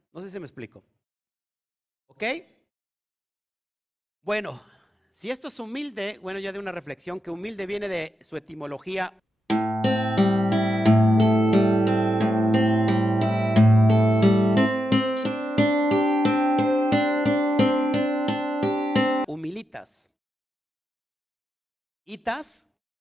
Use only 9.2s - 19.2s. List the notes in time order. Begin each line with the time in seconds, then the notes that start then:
9.50 A2
9.84 C4
10.17 G3
10.52 E4
10.86 A2
11.20 A4
11.53 G3
11.87 C4
12.20 A2
12.54 C4
12.88 G3
13.21 E4
13.56 A2
13.90 A4
14.22 G3
14.57 C4
14.92 C4
15.25 D4
15.58 D4
15.91 G4
16.25 C4
16.58 C5
16.92 D4
17.25 D4
17.59 C4
17.94 D4
18.28 D4
18.63 G4
18.95 C4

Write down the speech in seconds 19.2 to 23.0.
humilitas. Itas,